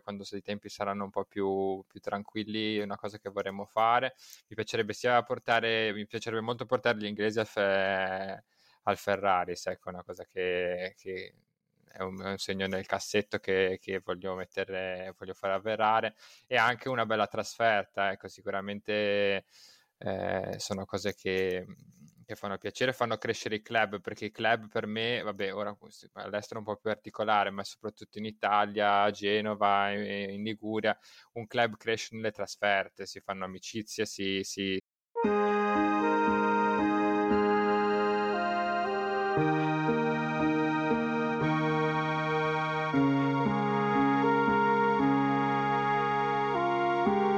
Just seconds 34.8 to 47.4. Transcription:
35.16 A#4
35.22 G#3 G#4 C5 D#5 D#6
35.75 D#4
36.02 A#4
36.27 G#3
36.79 D#4 G#4
37.30 G#3 F6
38.34 F4
38.85 G4
39.37 D#3 A#4 G5 D#6
39.88 A#3
40.39 D#4
40.90 A#3
41.41 D#3 C#6
42.93 C#3 F5 A#5
43.39 A#4
43.46 G#3 G#4
43.95 C#3
44.23 A#4
44.48 G#3
44.99 C#3 G#4
46.55 F4
47.06 G#3 G4

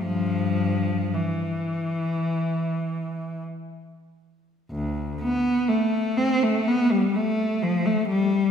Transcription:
0.02 G2 F3
1.14 E3
4.71 D2
5.22 B3
5.68 A3
6.17 C4
6.43 A3
6.68 B3
6.92 G3
7.16 A3
7.62 F3
7.86 A3
8.08 G3

